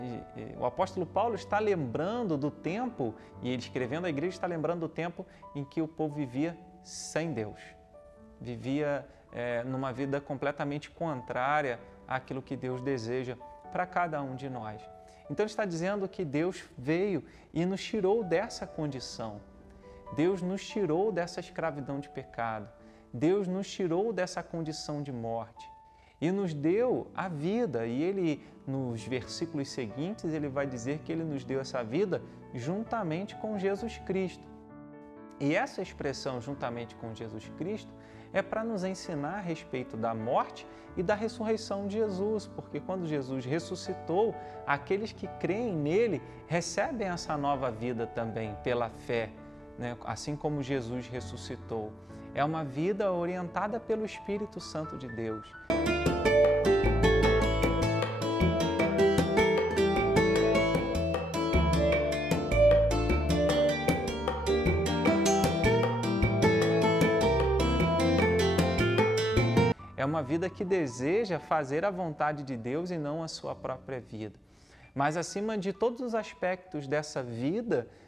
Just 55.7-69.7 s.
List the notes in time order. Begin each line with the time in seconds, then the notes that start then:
Already playing: D2 D3 A3 D4 E4
55.70 F4
55.86 F4, high conga
56.06 D3 A3 D4 F4 A4, high bongo, high conga
56.24 A1 A4 D5, high bongo, high conga, claves
56.45 muted steel-string acoustic guitar stroke, high bongo, high conga
56.64 A3 D4 F4 G4 A4, high bongo, high conga
56.83 A1 D3 A3 D4 F4, high bongo, low bongo, high conga, claves
57.03 A3 C#4 D4 F4 A4, high bongo, high conga
57.23 E3 A3 C#4 E4 A4, high bongo, high conga
57.42 E4 C#5, high conga
57.62 E3 A3 C#4 E4, high bongo, high conga, claves
57.82 A2 A4 C#5, high bongo, high conga
58.02 muted steel-string acoustic guitar stroke, high bongo, high conga
58.21 A3 C#4 E4, high bongo, high conga
58.40 E2 E3 A3 C#4 E4, high bongo, low bongo, high conga, claves
58.60 A3 A#3 C#4 E4, high bongo, high conga
58.79 E3 G3 E4, high bongo, high conga, claves
58.98 E4 G4, high conga
59.18 E3 G3 E4 G4, high bongo, high conga
59.37 E2 A#3 A4, high bongo, high conga, claves
59.58 muted steel-string acoustic guitar stroke, high bongo, high conga
59.71 A4
59.76 G3 E4 G4, high bongo, high conga
59.96 A1 E3 G3 E4, high bongo, low bongo, high conga, claves
60.15 G3 C#4 E4 A4, high bongo, high conga
60.36 E3 A3 C#4 E4, high bongo, high conga
60.55 E4 C#5, high conga
60.75 A3 C#4 E4, high bongo, high conga, claves
60.95 E2 A4, high bongo, high conga
61.14 muted steel-string acoustic guitar stroke, high bongo, high conga
61.34 A3 C#4 E4, high bongo, high conga
61.53 D2 E3 A3 C#4 E4, high bongo, low bongo, high conga, claves
61.73 A3 C#4 D4 E4, high bongo, high conga
61.92 D3 A3 D4 F4, high bongo, high conga, claves
62.11 F4, high conga
62.31 D3 A3 D4 F4 A4, high bongo, high conga
62.51 A1 D5, high bongo, high conga, claves
62.71 muted steel-string acoustic guitar stroke, high bongo, high conga
62.90 A3 D4 F4 A4, high bongo, high conga
63.09 D2 D3 A3 D4 F4, high bongo, low bongo, high conga, claves
63.29 A3 D4 F4, high bongo, high conga
63.49 D3 A#3 D4 G4, high bongo, high conga
63.69 G4, high conga
63.88 D3 A#3 D4 G4, high bongo, high conga, claves
64.08 D2 A#4, high bongo, high conga
64.28 muted steel-string acoustic guitar stroke, high bongo, high conga
64.47 A#3 D4 G4, high bongo, high conga
64.66 E2 D3 A#3 D4 G4, high bongo, low bongo, high conga, claves
64.86 A#3 D4 G4, high bongo
65.05 E3 G3 E4, high bongo, high conga, claves
65.25 E4 G4, high conga
65.44 E3 G3 E4 G4, high bongo, high conga
65.64 A#2 A#4, high bongo, high conga, claves
65.83 muted steel-string acoustic guitar stroke, high bongo, high conga
66.03 G3 E4 G4, high bongo, high conga
66.22 A2 E3 G3 E4, high bongo, low bongo, high conga, claves
66.42 G3 C#4 E4 A4, high bongo, high conga
66.61 E3 A3 C#4 E4, high bongo, high conga
66.82 E4 A4, high conga
67.01 E3 A3 C#4 E4 A4, high bongo, high conga, claves
67.21 C2 G4 A#4, high bongo, high conga
67.40 muted steel-string acoustic guitar stroke, high bongo, high conga
67.59 E3 A#3 C4 E4, high bongo, high conga
67.78 F2 E3 A#3 C4 E4, high bongo, low bongo, high conga, claves
67.98 E3 A#3 C4 E4, high bongo
68.18 C3 F3 A3 C4 F4 A4, high bongo, high conga, claves
68.39 A3 G4, high conga
68.57 C3 F3 A3 C4 F4, high bongo, high conga
68.78 A2 F4, high bongo, high conga, claves
68.97 A4, muted steel-string acoustic guitar stroke, high bongo, high conga
69.17 A3, high bongo, high conga
69.36 A#2 F3 A3 C4 F4, high bongo, low bongo, high conga, claves
69.56 F3 A3 C4 F4 A#4, high bongo, high conga